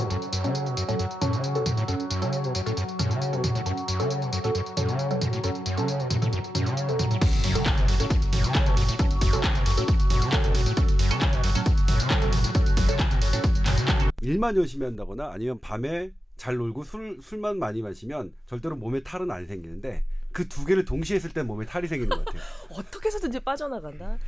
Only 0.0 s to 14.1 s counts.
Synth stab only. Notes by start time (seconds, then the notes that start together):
0.10 F#3 C#4 A4
0.44 F#3 C#4 A4
0.88 F#3 C#4 A4
1.21 F#3 C#4 A4
1.55 F#3 C#4 A4
1.88 F#3 C#4 A4
2.22 F#3 C#4 A4
2.66 F#3 C#4 A4
2.99 F#3 C#4 A4
3.33 F#3 C#4 A4
3.66 F#3 C#4 A4
4.00 F#3 C#4 A4
4.44 F#3 C#4 A4
4.77 F#3 C#4 A4
5.11 F#3 C#4 A4
5.44 F#3 C#4 A4
5.77 F#3 C#4 A4
6.22 F#3 C#4 A4
6.55 F#3 C#4 A4
6.88 F#3 C#4 A4
7.21 F#3 C#4 A4
7.55 F#3 C#4 A4
8.00 F#3 C#4 A4
8.55 F#3 C#4 A4
8.66 F#3 C#4 A4
8.99 F#3 C#4 A4
9.33 F#3 C#4 A4
9.77 F#3 C#4 A4
10.32 F#3 C#4 A4
10.44 F#3 C#4 A4
10.77 F#3 C#4 A4
11.11 F#3 C#4 A4
11.55 F#3 C#4 A4
12.10 F#3 C#4 A4
12.22 F#3 C#4 A4
12.55 F#3 C#4 A4
12.89 F#3 C#4 A4
13.33 F#3 C#4 A4
13.88 F#3 C#4 A4
14.00 F#3 C#4 A4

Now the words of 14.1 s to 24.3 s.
일만 열심히 한다거나 아니면 밤에 잘 놀고 술 술만 많이 마시면 절대로 몸에 탈은 안 생기는데 그두 개를 동시에 했을 때 몸에 탈이 생기는 것 같아요. 어떻게 해서든지 빠져나간다.